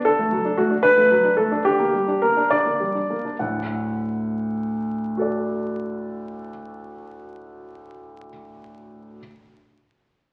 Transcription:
grand piano
0.05 D3 A4
0.19 A3
0.32 F#3
0.45 D4
0.57 A3 F#4
0.70 D4
0.83 D3 B4
0.97 A3
1.11 F#3
1.24 D4
1.37 A3 A4
1.51 D4
1.65 D3 G4
1.79 A#3
1.93 G3
2.08 D4
2.22 A#3 A#4
2.37 D4
2.50 D3 D5
2.65 A#3
2.80 G3
2.94 D4
3.10 A#3
3.25 D4
3.39 D2 A2 F#5
5.17 F#4 A4
5.22 D5

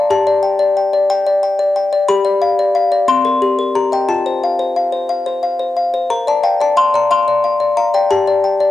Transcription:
music box
Already playing: D5
0.10 G4 A5
0.27 D5
0.43 G5
0.59 D5
0.77 G5
0.93 D5
1.10 G5
1.26 D5
1.43 G5
1.59 D5
1.76 G5
1.93 D5
2.08 G4 B5
2.25 D5
2.42 F5
2.59 D5
2.75 F5
2.92 D5
3.08 C4 C6
3.25 A#4
3.42 G4
3.59 A#4
3.75 G4 A#5
3.92 D#5 G5
4.09 F4 A5
4.26 C5
4.44 F5
4.59 C5
4.76 F5
4.92 C5
5.09 F5
5.26 C5
5.43 F5
5.59 C5
5.77 F5
5.94 C5
6.10 A#4 A#5
6.27 D5 A5
6.43 F5 G5
6.61 D5 A5
6.77 F5 C6
6.94 D5 A#5
7.11 F5 C6
7.28 D5
7.44 F5
7.60 D5
7.77 F5 A#5
7.94 D5 G5
8.11 G4 A5
8.27 D5
8.44 G5
8.60 D5

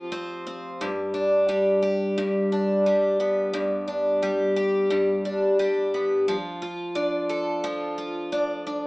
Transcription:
twelve-string acoustic guitar
Already playing: F3 C4 F4 G4
0.12 C4
0.47 C4
0.81 G2
1.14 D4
1.49 G3
1.82 G4
2.18 G2
2.52 D4
2.86 G3
3.20 B3
3.53 G2
3.88 D4
4.22 G3
4.56 G4
4.90 G2
5.25 D4
5.59 G3
5.94 B3
6.28 F3
6.62 F4
6.95 D4
7.29 A4
7.64 F3
7.98 F4
8.32 D4
8.67 D4

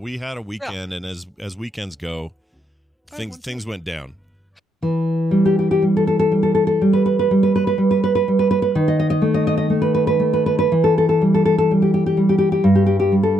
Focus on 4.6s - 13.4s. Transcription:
nylon-string guitar
4.83 E3
5.31 G3
5.45 G4
5.59 G4
5.71 G4
5.82 G3
5.97 A4
6.07 A4
6.19 A4
6.32 G3
6.43 A4
6.55 A4
6.67 A4
6.81 G3
6.93 B4
7.06 B4
7.19 B4
7.31 G3
7.43 B4
7.56 B4
7.67 B4
7.78 G3
7.91 B4
8.04 B4
8.15 B4
8.28 G3
8.39 B4
8.51 B4
8.62 B4
8.75 D#3
8.88 D#5
8.99 D#5
9.10 D#5
9.22 A3
9.34 D#5
9.47 D#5
9.57 D#5
9.70 A3
9.82 B4
9.95 B4
10.07 B4
10.20 A3
10.33 B4
10.46 B4
10.59 B4
10.72 E3
10.84 A4
10.98 A4
11.09 A4
11.22 G3
11.34 A4
11.45 A4
11.58 A4
11.71 G3
11.82 G4
11.94 G4
12.06 G4
12.17 G3
12.29 G4
12.38 G4
12.52 G4
12.64 G2
12.75 G4
12.86 G4
13.00 G4
13.12 G3
13.23 A4

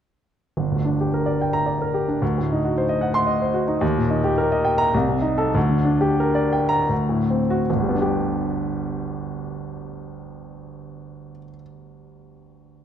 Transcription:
grand piano
0.57 G1
0.71 D2
0.85 D4
1.01 G4
1.14 A#4
1.26 D5
1.41 G5
1.53 A#5
1.66 D5
1.82 A#4
1.94 G4
2.08 D4
2.22 D2
2.38 A2
2.52 D#4
2.65 F#4
2.78 C5
2.89 D#5
3.01 F#5
3.14 C6
3.26 D#5
3.42 C5
3.54 F#4
3.68 D#4
3.81 D#2
3.98 A#2
4.10 D#4
4.24 G4
4.38 A#4
4.52 D#5
4.65 G5
4.78 A#5
4.94 C2
5.09 C3
5.22 D#4
5.38 A4
5.55 D2
5.70 D3
5.85 D4
6.01 G4
6.20 A#4
6.35 D5
6.53 G5
6.69 A#5
6.89 D2
7.09 A2
7.30 C4
7.50 F#4
7.70 G1
7.76 D2
7.82 G3
7.89 B3
7.95 D4
8.02 G4

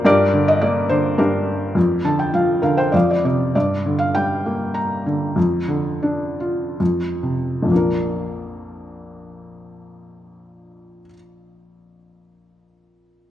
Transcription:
felt piano
0.05 G2 G4 A#4 D5
0.33 D3
0.48 D#5
0.61 A#3 D5
0.89 D3 C5
1.18 G2 D4 G4 A#4
1.75 F2
2.04 D3 A5
2.19 G5
2.34 F3 F5
2.62 D3 A#4 F5
2.77 C5 G5
2.92 F2 D5 F5
3.11 D5
3.24 C3 D5
3.55 G2 D5
3.86 D3
3.99 F5
4.15 G3 G5
4.46 A#3
4.74 A#5
5.06 D3
5.36 F2
5.68 D3
6.03 D4
6.40 F4
6.80 F2
7.23 C3
7.62 A#1 F2
7.68 F3 A#3
7.74 D4 A#4

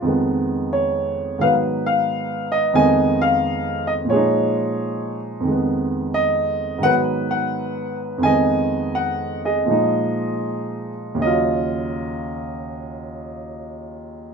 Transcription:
grand piano
Already playing: F4
0.02 F2 D#3 G#3
0.07 B3
0.73 C#5
1.39 G#2 D#3 F#3 B3 B4 F5
1.86 F5
2.52 D#5
2.73 F2 D#3 G#3 B3 G#5
2.78 D#5
3.21 F5
3.87 D#5
4.05 A#2 F3
4.10 G#3 G#4 C#5
4.16 D#4
5.40 F2 D#3
5.47 G#3
5.51 B3
6.14 D#5
6.78 G#2 D#3 F#3
6.83 B3 B4 F#5
7.31 F#5
8.18 F2 D#3
8.23 G#3 D#5 G#5
8.28 B3
8.95 F#5
9.45 G#4 D#5
9.65 A#2 F3 G#3
9.71 D#4
11.15 D#2
11.19 C#3 D#5
11.23 F#3 F4

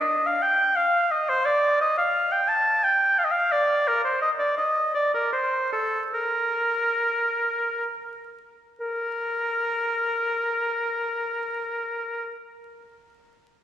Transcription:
oboe
Already playing: D#5
0.26 F5
0.42 G5
0.76 F5
1.11 D#5
1.29 C5
1.45 D5
1.81 D#5
1.97 F5
2.32 G5
2.48 A5
2.84 G5
3.19 F5
3.25 D#5
3.31 F5
3.52 D5
3.88 A#4
4.04 C5
4.22 D#5
4.39 D5
4.57 D#5
4.94 D5
5.14 A#4
5.33 C5
5.73 A4
6.14 A#4
8.80 A#4

